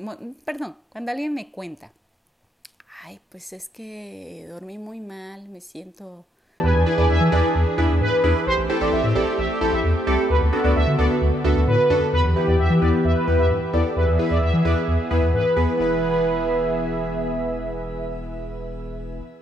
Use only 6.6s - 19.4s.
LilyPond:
<<
  \new Staff \with { instrumentName = "Analog polysynth" } { \time 4/4 \key d \mixolydian \tempo 4 = 131 gis''2. r4 | r1 | r1 | r8 g'4. b'4. d''8 |
e''2.~ e''8 r8 | e''1~ | e''1 | }
  \new Staff \with { instrumentName = "Analog polysynth" } { \time 4/4 \key d \mixolydian b'16 r8 d''16 e''8 d''16 r8. e''16 r16 b'8. r16 | c''16 r8 d''16 e''8 d''16 r16 e''16 r8 e''16 r8 d''16 r16 | b'16 r8 d''16 e''8 d''16 r8. e''16 r16 b'8. r16 | b'16 r8 d''16 e''8 d''16 r16 e''16 r8 e''16 r8 d''16 r16 |
b'16 r8 d''16 e''8 d''16 r8. e''16 r16 b'8. r16 | b'2. r4 | r1 | }
  \new Staff \with { instrumentName = "Synth keys" } { \time 4/4 \key d \mixolydian r8 <d' e' gis' b'>16 <d' e' gis' b'>16 r8 <d' e' gis' b'>16 r8. <d' e' gis' b'>16 r8. <d' e' gis' b'>16 r16 | r8 <c' e' g' a'>16 <c' e' g' a'>16 r8 <c' e' g' a'>16 r8. <c' e' g' a'>16 r8. <c' e' g' a'>16 r16 | r8 <b d' fis' a'>16 <b d' fis' a'>16 r8 <b d' fis' a'>16 r8. <b d' fis' a'>16 r8. <b d' fis' a'>16 r16 | r8 <b e' g' b'>16 r8. <b e' g' b'>16 r8. <b e' g' b'>16 r8. <b e' g' a'>16 r16 |
r8 <b e' gis' b'>16 r8. <b e' gis' b'>16 r8. <b e' gis' b'>16 r8. <b e' gis' b'>16 r16 | <b e' gis' b'>1~ | <b e' gis' b'>1 | }
  \new Staff \with { instrumentName = "Analog synth pad" } { \time 4/4 \key d \mixolydian << { <d' gis'>1 | <c' g'>1 | <b fis'>1 | <b g'>1 |
<b gis'>1 | <e b gis'>1~ | <e b gis'>1 | } \\ { e1 | a1 | d1 | e1~ |
e1 | r1 | r1 | } >> }
  \new Staff \with { instrumentName = "Analog synth bass" } { \clef bass \time 4/4 \key d \mixolydian e,16 e,16 r16 e,16 e,16 e16 e,16 r16 e,16 r16 e,16 e,16 gis,16 r16 e,16 r16 | a,,16 a,,16 r16 a,,16 a,,16 a,16 a,,16 r16 a,,16 r16 a,,16 a,,16 e,16 r16 c,16 r16 | d,16 d,16 r16 d,16 d,16 d16 d,16 r16 d,16 r16 d,16 d,16 a,16 r16 fis,16 r16 | e,16 e,16 r16 e,16 e,16 e16 e,16 r16 e,16 r16 e,16 e,16 g,16 r16 e,16 r16 |
e,16 e,16 r16 e,16 e,16 e16 e,16 r16 e,16 r16 e,16 e,16 gis,16 r16 e,16 r16 | e,,1~ | e,,1 | }
>>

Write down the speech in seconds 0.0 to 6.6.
perdón, cuando alguien me cuenta, ay, pues es que dormí muy mal, me siento